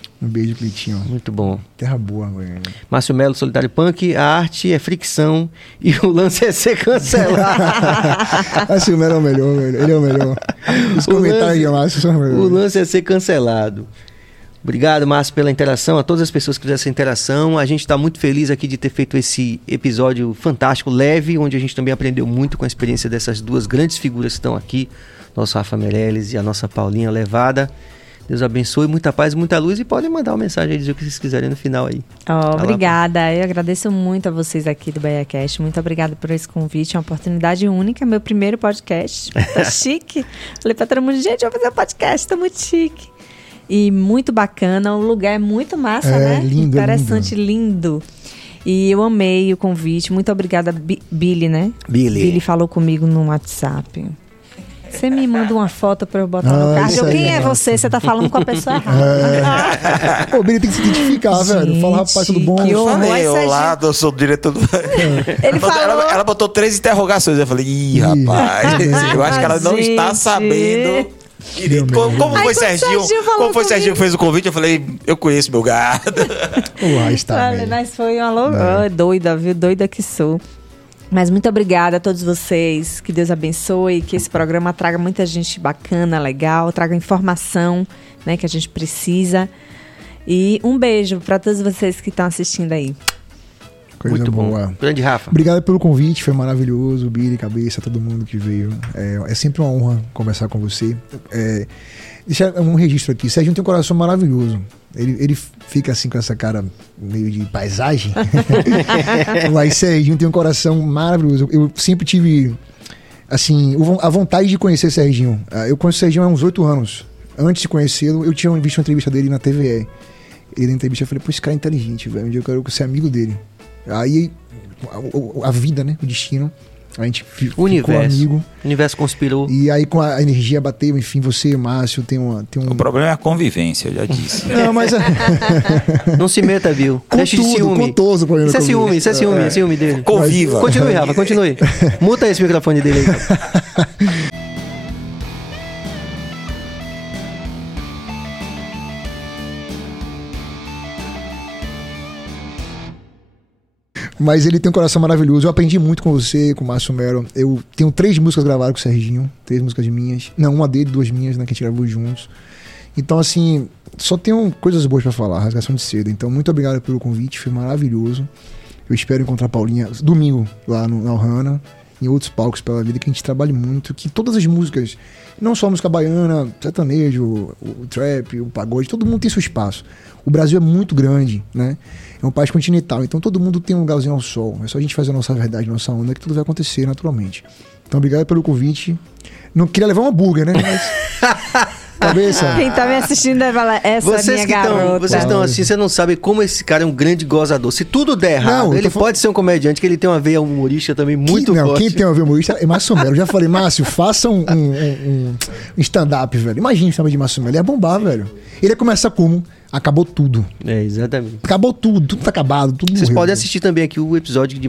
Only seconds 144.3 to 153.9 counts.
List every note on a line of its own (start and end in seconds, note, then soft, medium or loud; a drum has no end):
144.30 144.46 E1 medium
144.30 145.18 E2 medium
144.30 145.19 E2 medium
144.30 145.19 B2 medium
144.30 145.20 B2 medium
144.30 145.20 E3 medium
144.30 145.20 E3 loud
144.30 144.88 E5 medium
144.56 144.78 E1 medium
144.56 snare loud
144.56 open hi-hat medium
144.89 145.10 E1 medium
144.89 kick medium
144.89 open hi-hat medium
145.19 145.42 E1 loud
145.19 146.46 E2 medium
145.19 146.47 B2 medium
145.19 kick loud
145.19 open hi-hat medium
145.23 146.48 E3 loud
145.52 145.74 E1 medium
145.52 145.98 E5 loud
145.52 open hi-hat soft
145.84 146.26 D2 medium
145.84 snare loud
145.84 open hi-hat medium
145.98 146.14 D5 loud
146.16 146.32 D5 medium
146.16 open hi-hat medium
146.32 146.48 E5 loud
146.47 146.91 E1 medium
146.47 147.74 E2 medium
146.47 147.75 B2 medium
146.47 146.79 D5 medium
146.47 kick loud
146.47 open hi-hat medium
146.52 147.77 E3 medium
146.80 147.43 E5 medium
146.80 open hi-hat soft
147.12 147.33 E1 medium
147.12 snare loud
147.12 open hi-hat medium
147.45 147.66 E2 medium
147.45 kick medium
147.45 open hi-hat soft
147.75 147.98 D2 loud
147.75 149.03 D3 medium
147.75 149.05 A3 medium
147.75 149.07 D4 loud
147.75 kick loud
147.75 open hi-hat medium
148.08 148.30 D2 medium
148.08 148.25 A5 loud
148.08 open hi-hat soft
148.25 148.40 E5 medium
148.40 148.62 D2 medium
148.40 148.57 A5 medium
148.40 snare loud
148.40 open hi-hat medium
148.57 148.72 E5 medium
148.72 148.95 D2 medium
148.72 148.88 A5 medium
148.72 open hi-hat medium
148.89 149.05 E5 loud
149.03 149.26 D2 medium
149.03 150.30 D3 medium
149.03 150.31 A3 medium
149.03 149.67 D5 medium
149.03 kick loud
149.03 open hi-hat medium
149.07 150.32 D4 medium
149.37 149.59 D2 medium
149.37 open hi-hat soft
149.69 149.91 D2 medium
149.69 snare loud
149.69 open hi-hat medium
150.01 150.22 D2 medium
150.01 kick medium
150.01 open hi-hat medium
150.33 150.55 D2 medium
150.33 151.59 D3 medium
150.33 151.60 A3 medium
150.33 151.61 D4 medium
150.33 kick loud
150.33 open hi-hat medium
150.65 150.87 D2 medium
150.65 150.82 A5 loud
150.65 open hi-hat soft
150.84 150.98 E5 medium
150.98 151.40 C2 medium
150.98 151.14 A5 medium
150.98 snare loud
150.98 open hi-hat medium
151.16 151.30 E5 medium
151.30 151.47 A5 medium
151.30 open hi-hat soft
151.48 151.64 E5 medium
151.62 152.05 D2 medium
151.62 152.58 D3 medium
151.62 152.59 A3 medium
151.62 152.60 D4 medium
151.62 152.25 D5 medium
151.62 kick loud
151.62 open hi-hat medium
151.95 open hi-hat soft
152.26 152.47 D2 medium
152.26 snare medium
152.58 152.88 E1 medium
152.58 152.84 E2 medium
152.58 152.84 B2 medium
152.58 152.85 E3 loud
152.58 kick loud
152.58 crash medium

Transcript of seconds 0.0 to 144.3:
Um beijo, Cleitinho. Muito bom. Terra boa, Goiânia. Márcio Melo, Solidário Punk. A arte é fricção e o lance é ser cancelado. Márcio Melo é o melhor, velho. Ele é o melhor. Os o comentários lance, Márcio são melhores. O lance é ser cancelado. Obrigado, Márcio, pela interação, a todas as pessoas que fizeram essa interação. A gente está muito feliz aqui de ter feito esse episódio fantástico, leve, onde a gente também aprendeu muito com a experiência dessas duas grandes figuras que estão aqui, nosso Rafa Meirelles e a nossa Paulinha Levada. Deus abençoe, muita paz, muita luz e podem mandar uma mensagem aí, dizer o que vocês quiserem no final aí. Oh, obrigada, eu agradeço muito a vocês aqui do BaiaCast, muito obrigada por esse convite, é uma oportunidade única, meu primeiro podcast, tá chique. Falei pra todo mundo, gente, vou fazer um podcast, tá muito chique. E muito bacana, o lugar é muito massa, é, né? Lindo, Interessante, lindo. lindo. E eu amei o convite. Muito obrigada, Billy, né? Billy. Billy falou comigo no WhatsApp. Você me manda uma foto pra eu botar ah, no card. Quem é você? Você tá falando com a pessoa errada. É. Pô, tem que se identificar, Gente, velho. Fala, rapaz, tudo bom? Que horror, falei, olá, eu sou o diretor do... Ele falou... ela, ela, botou três interrogações. Eu falei, ih, rapaz, eu acho que ela não gente. está sabendo... Direito. Como, como foi Serginho? Serginho como foi Serginho que fez o convite? Eu falei, eu conheço meu gado. Uai, está Mas foi uma loucura. Doida, viu? Doida que sou. Mas muito obrigada a todos vocês. Que Deus abençoe, que esse programa traga muita gente bacana, legal, traga informação, né, que a gente precisa. E um beijo para todos vocês que estão assistindo aí. Coisa Muito boa. Bom. Grande Rafa. Obrigado pelo convite, foi maravilhoso. Billy, cabeça, todo mundo que veio. É, é sempre uma honra conversar com você. É, deixar um registro aqui. Sérgio tem um coração maravilhoso. Ele, ele fica assim com essa cara meio de paisagem. Mas Serginho tem um coração maravilhoso. Eu, eu sempre tive, assim, a vontade de conhecer Serginho. Ah, eu conheço Serginho há uns oito anos. Antes de conhecê-lo, eu tinha visto uma entrevista dele na TVE. Ele na entrevista eu falei, pô, esse cara é inteligente, velho. Um dia eu quero ser amigo dele. Aí a, a vida, né? O destino a gente ficou universo. amigo. O universo conspirou. E aí, com a energia bateu, enfim, você, Márcio, tem, uma, tem um. O problema é a convivência, eu já disse. Não, mas. Não se meta, viu? Com Deixa de ciúme. Contoso problema isso é ciúme, isso é ciúme, é, ciúme dele. Conviva. Continue, Rafa, continue. Muta esse microfone dele aí.